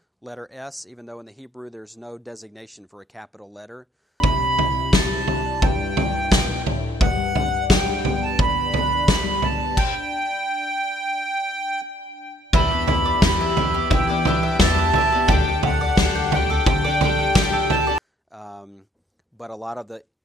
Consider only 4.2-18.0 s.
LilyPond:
<<
  \new Staff \with { instrumentName = "Accordion" } { \time 4/4 \key e \minor \tempo 4 = 87 b''4 a''4 g''4. r8 | fis''4 g''8. a''16 b''4. a''8 | g''2. r4 | b''4 b''4 g''4 a''4 |
g''8 fis''4 g''2 a''8 | }
  \new Staff \with { instrumentName = "Mandolin" } { \time 4/4 \key e \minor r1 | r1 | r1 | e'8 e'16 d''16 e'16 e''16 e'16 g'16 e'16 d''16 e'16 e''16 e'16 g'16 e'16 d''16 |
g'8 g'16 d''16 g'16 g''16 g'16 a'16 g'16 d''16 g'16 g''16 g'16 a'16 g'16 d''16 | }
  \new Staff \with { instrumentName = "Twelve-string acoustic guitar" } { \time 4/4 \key e \minor r1 | r1 | r1 | <e g b d' g'>16 <b d' g'>8. <e g b d' g'>8 <g b d' g'>16 <b d' g'>8 <b d' g'>16 <g b d' g'>8 <e g b d' g'>8 <g b d' g'>16 <b d' g'>16 |
<d g d' g' a'>16 <d' g' a'>8. <d g d' g' a'>8 <g d' g' a'>16 <d' g' a'>8 <d' g' a'>16 <g d' g' a'>8 <d g d' g' a'>8 <g d' g' a'>16 <d' g' a'>16 | }
  \new Staff \with { instrumentName = "Steel-string acoustic guitar" } { \clef bass \time 4/4 \key e \minor << { d'8 e'4 d'4 e'4. | r8 d'4 b4 d'4 b8 | r1 | r1 |
r1 | } \\ { c4 g4 g,4 b,8 a,8 | g,4 g4 d4 g4 | r1 | r1 |
r1 | } >> }
  \new Staff \with { instrumentName = "Upright bass" } { \clef bass \time 4/4 \key e \minor r1 | r1 | r1 | e,4 e,4 e4 e,8 r8 |
d,4 d,4 d4 d8 r8 | }
  \new DrumStaff \with { instrumentName = "Drums" } \drummode { \time 4/4 <bd tomfh>8 tomfh8 <bd sn tomfh>8 tomfh8 <bd tomfh>8 tomfh8 <bd sn tomfh>8 tomfh8 | <bd tomfh>8 tomfh8 <bd sn tomfh>8 tomfh8 <bd tomfh>8 tomfh8 <bd sn tomfh>8 tomfh8 | <cymc bd>4 r4 r4 r4 | <bd tomfh>8 tomfh8 <bd sn tomfh>8 tomfh8 <bd tomfh>8 tomfh8 <bd sn tomfh>8 tomfh8 |
<bd tomfh>8 tomfh8 <bd sn tomfh>8 tomfh8 <bd tomfh>8 tomfh8 <bd sn tomfh>8 tomfh8 | }
>>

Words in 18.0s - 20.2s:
Um, but a lot of the